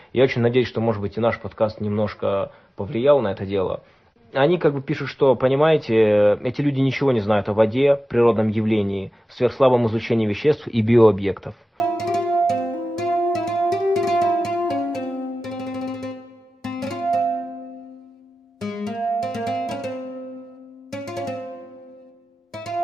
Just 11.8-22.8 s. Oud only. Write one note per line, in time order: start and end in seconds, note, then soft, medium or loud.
11.80 11.99 E4 medium
12.00 12.07 F4 medium
12.07 12.14 G4 medium
12.14 12.36 F4 medium
12.49 13.00 C4 medium
12.98 13.35 F4 medium
13.35 13.47 E4 medium
13.47 13.72 F4 medium
13.72 13.95 G4 medium
13.96 14.03 F4 medium
14.03 14.07 G4 medium
14.07 14.21 F4 medium
14.21 14.44 E4 medium
14.45 14.70 F4 medium
14.70 14.94 C#4 medium
14.95 15.43 C4 medium
15.44 15.50 C4 medium
15.51 15.58 C4 soft
15.59 15.65 C4 medium
15.67 15.73 C4 soft
15.74 15.80 C4 soft
15.81 15.86 C4 soft
15.88 15.93 C4 soft
15.94 16.01 C4 soft
16.03 16.10 C4 medium
16.64 16.82 C4 medium
16.82 16.86 C4 medium
16.82 16.84 C#4 medium
16.87 16.90 C#4 medium
16.87 17.13 F4 medium
17.13 18.18 C4 medium
18.61 18.86 G#3 medium
18.87 19.24 A#3 medium
19.23 19.35 C4 medium
19.34 19.47 A#3 medium
19.47 19.68 C4 medium
19.69 19.83 C#4 medium
19.69 19.72 E4 medium
19.84 20.55 C4 medium
20.93 21.09 C#4 medium
21.08 21.20 F4 medium
21.17 21.27 C#4 medium
21.27 22.08 C4 medium
22.54 22.65 E4 medium
22.66 22.83 F4 medium